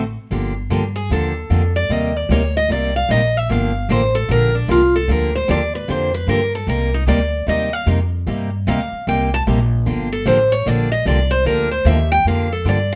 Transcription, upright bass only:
Already playing: A1
0.31 G1
0.70 G2
1.10 D#2
1.50 F2
1.89 D#2
2.29 D2
2.69 C2
3.09 A#1
3.50 G1
3.89 A1
4.29 A#1
4.68 C2
5.08 D2
5.49 D#2
5.88 F2
6.27 G2
6.67 C2
7.06 D2
7.47 D#2
7.86 F2
8.27 G2
8.67 D2
8.92 muted upright bass stroke
9.07 C2
9.47 A#1
9.86 G1
10.26 A1
10.66 A#1
11.05 C2
11.45 D2
11.85 D#2
12.24 F2
12.65 G2

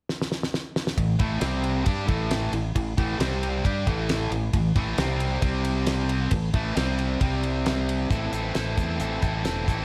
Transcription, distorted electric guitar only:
0.97 A2 E3
1.19 A2 E3 A3
1.40 C3 G3 C4
1.85 G3 D4 G4
2.07 A2 E3 A3
2.53 A2 E3
2.76 A2 E3
2.98 A2 E3 A3
3.19 C3 G3 C4
3.64 G3 D4 G4
3.87 A2 E3 A3
4.31 A2 E3
4.53 A2 E3
4.76 A2 E3 A3
4.98 C3 G3 C4
5.42 C3 G3 C4
6.31 A2 E3
6.54 A2 E3 A3
6.76 C3 G3 C4
7.21 C3 G3 C4
8.10 A2 E3 C4 E4 A4
8.32 A2 E3 C4 E4 A4
8.55 A2 E3 C4 E4 A4
8.77 A2 E3 C4 E4 A4
8.99 A2 E3 C4 E4 A4
9.21 A2 E3 C4 E4 A4
9.44 A2 E3 C4 E4 A4
9.67 A2 E3 C4 E4 A4

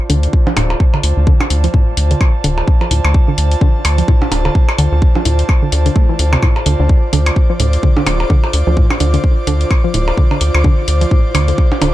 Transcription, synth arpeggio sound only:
0.10 D3
0.47 F3
0.57 A2
0.94 D3
1.27 D3
1.64 F3
1.74 A2
2.11 D3
2.44 D3
2.81 F3
2.91 A2
3.28 D3
3.61 D3
3.98 F3
4.08 A2
4.45 D3
4.79 D3
5.16 F3
5.25 A2
5.62 D3
5.86 D3
5.96 A3
6.09 E3
6.33 C3
6.43 A2
6.66 D3
6.80 D3
7.13 D3
7.50 F3
7.60 A2
7.83 D3
7.97 D3
8.30 D3
8.67 F3
8.77 A2
9.00 D3
9.14 D3
9.47 D3
9.84 F3
9.94 A2
10.17 D3
10.31 D3
10.64 D3
11.01 F3
11.11 A2
11.35 D3
11.48 D3
11.82 D3

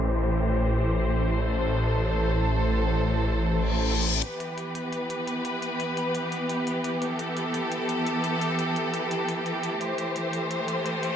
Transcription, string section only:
Already playing: E3 A3 G4 C5
1.44 A4
4.23 E3 B3 G4 B4
7.02 A4
9.81 A3 C5

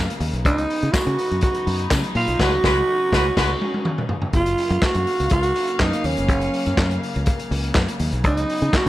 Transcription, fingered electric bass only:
0.20 D#2
0.33 B1
0.45 C#2
0.83 C#3
1.07 C#3
1.31 F#2
1.67 F#2
1.91 C#3
2.15 A#2
2.28 B1
2.40 C#2
2.64 C#2
3.13 C#2
3.37 C#2
4.33 F#1
4.70 F#2
4.95 F#2
5.20 C#2
5.32 C#2
5.80 F#2
6.04 D#2
6.18 F1
6.29 F#1
6.67 F#2
6.77 F#2
7.16 C#2
7.51 C#2
7.75 F#2
8.00 D#2
8.13 B1
8.24 C#2
8.62 C#3
8.73 muted fingered electric bass stroke

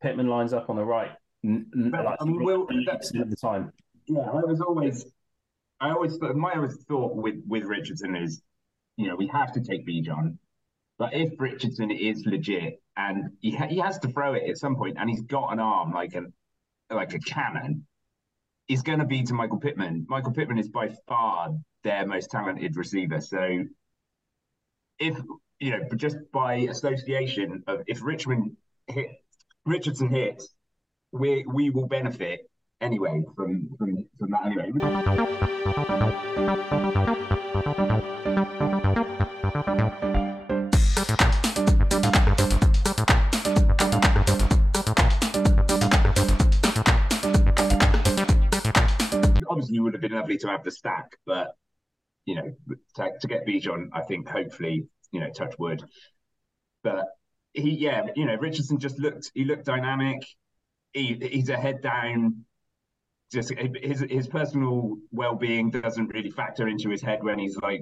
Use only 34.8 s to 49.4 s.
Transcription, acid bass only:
34.82 D3
34.95 G3
35.06 G2
35.18 A#3
35.42 G2
35.65 G2
35.77 D3
35.89 G3
36.00 A2
36.48 G3
36.71 D3
36.84 G3
36.95 G2
37.07 A#3
37.31 G2
37.55 G2
37.66 D3
37.78 G3
37.90 A2
38.37 G3
38.60 D3
38.73 G3
38.84 G2
38.96 A#3
39.20 G2
39.43 G2
39.55 D3
39.67 G3
39.79 A2
40.14 G1
40.73 G2
40.97 G3
41.09 A2
41.20 A#2
41.80 G2
41.91 G3
42.03 A2
42.27 G2
42.38 G2
42.50 G1
42.62 G2
42.86 G3
42.98 A2
43.09 A#2
43.69 G2
43.80 G3
43.92 A2
44.16 G2
44.27 G2
44.39 G1
44.51 G2
44.75 G3
44.87 A2
44.98 A#2
45.58 G2
45.69 G3
45.81 A2
46.05 G2
46.16 G2
46.28 G1
46.40 G2
46.63 G3
46.76 A2
46.87 A#2
47.46 G2
47.70 G1
47.82 G2
48.05 G2
48.17 G3
48.29 G2
48.52 G3
48.65 A2
48.76 A#2
49.36 G2

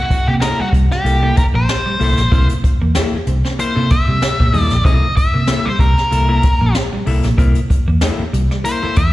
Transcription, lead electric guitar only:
Already playing: F#4
0.28 G4
0.41 A#4
0.60 F#4
0.92 G4
1.38 A#4
1.55 C5
3.60 C5
3.91 E5
4.60 D5
4.85 D#5
5.17 E5
5.66 C5
5.80 A#4
8.65 C5
8.97 E5

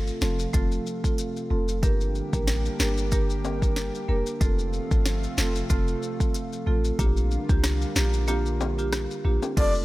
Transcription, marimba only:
Already playing: A3 C4 F4 A4
0.21 A3 C4 F4 A4
0.54 A3 C4 F4 A4
1.04 A3 C4 F4 A4
1.50 A3 C4 F4 A4
1.83 A#3 D4 G4 A#4
2.33 A#3 D4 G4 A#4
2.79 A#3 D4 G4 A#4
3.12 A#3 D4 G4 A#4
3.62 A#3 D4 G4 A#4
4.08 A#3 D4 G4 A#4
4.41 A3 C4 F4 A4
4.91 A3 C4 F4 A4
5.37 A3 C4 F4 A4
5.70 A3 C4 F4 A4
6.20 A3 C4 F4 A4
6.66 A3 C4 F4 A4
6.99 A#3 D4 F4 G4
7.49 A#3 D4 F4 G4
7.96 A#3 D4 F4 G4
8.28 A#3 D4 F4 G4
8.78 A#3 D4 F4 G4
9.25 A#3 D4 F4 G4
9.57 A3 C4 F4 A4

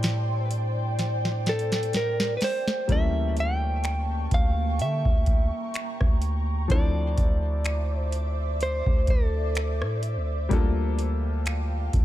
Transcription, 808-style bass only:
Already playing: A2
2.89 D2
4.32 D2
4.80 D3
5.06 D2
6.01 D2
6.70 D2
7.18 D2
8.87 D2
9.82 A2
10.17 D2
10.51 D2
11.94 D2

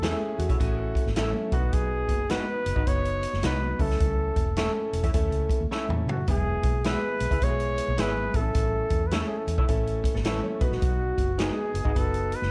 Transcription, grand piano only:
0.02 A3 B3 E4 G#4
0.09 C#4
0.60 A3 C#4 E4 F#4
1.16 A3 C#4 E4 A4
1.53 B3 D4 F#4 B4
1.59 D#4
2.30 B3 D#4 F#4 B4
2.87 B3 D#4 F#4 B4
3.43 B3 D#4 F#4 B4
3.79 A3 C#4 E4 A4
4.57 A3 C#4 E4 A4
5.14 A3 C#4 E4 A4
5.71 A3 C#4 E4 A4
6.28 G#3 B3 E4 G#4
6.85 G#3 B3 E4 F#4
6.92 G#4
7.43 G#3 B3 E4 F#4
7.50 G#4
7.99 G#3 B3 E4 G#4
8.34 A3 B3 E4 A4
8.40 C#4
9.12 A3 C#4 E4 G#4
9.19 A4
9.68 A3 C#4 E4 A4
10.25 A3 C#4 E4 A4
10.61 B3 D#4 F#4 B4
11.38 B3 D#4 F#4 G#4
11.95 B3 D#4 F#4 B4

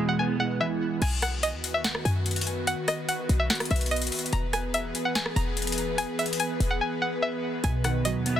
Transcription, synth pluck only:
0.09 F#5
0.19 G#5
0.40 F#5
0.61 E5
1.02 G#5
1.23 F#5
1.43 D#5
1.74 E5
1.85 F#5
2.05 G#5
2.67 F#5
2.88 D#5
3.09 F#5
3.40 E5
3.50 F#5
3.71 E5
3.91 D#5
4.33 A#5
4.53 G#5
4.74 E5
5.05 F#5
5.16 G#5
5.36 A#5
5.98 G#5
6.19 E5
6.40 G#5
6.71 F#5
6.81 G#5
7.02 F#5
7.22 E5
7.64 G#5
7.85 F#5
8.05 D#5
8.36 E5

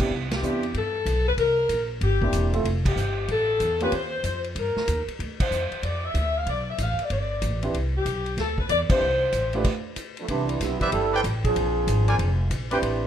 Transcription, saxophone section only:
0.36 G4
0.78 A4
1.28 B4
1.40 A#4
2.04 G4
2.88 G4
3.32 A4
3.84 B4
3.95 C5
4.59 A#4
5.42 C5
5.85 D5
6.05 E5
6.38 F5
6.49 D5
6.70 E5
6.83 F5
7.03 D5
7.13 D5
7.97 G4
8.40 A4
8.60 B4
8.70 D5
8.91 C5

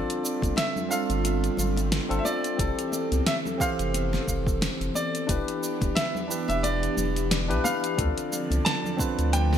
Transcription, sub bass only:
0.42 F1
1.10 G1
1.58 G1
2.11 G1
2.59 F1
3.12 C2
3.79 F1
4.28 F1
4.81 F1
5.29 E1
5.82 D1
6.49 E1
6.97 E1
7.50 B1
7.98 D2
8.51 C2
9.18 D2

